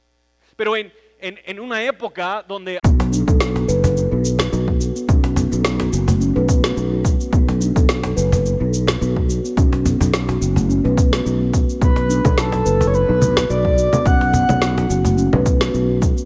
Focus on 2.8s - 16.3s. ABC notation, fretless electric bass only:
X:1
M:4/4
L:1/16
Q:"Swing 16ths" 1/4=107
K:Bm
V:1 name="Fretless electric bass" clef=bass
B,,,3 B,,,3 F,,,3 B,,,3 B,,,3 z | B,,,3 B,,,3 F,,,3 B,,,3 B,,,3 z | B,,,3 B,,,3 F,,,3 B,,,3 B,,,3 z | B,,,3 B,,,3 F,,,3 B,,,3 B,,,3 z |
B,,,3 B,,,3 F,,,3 B,,,3 B,,,3 z | B,,,3 B,,,3 F,,,3 B,,,3 B,,,3 z |]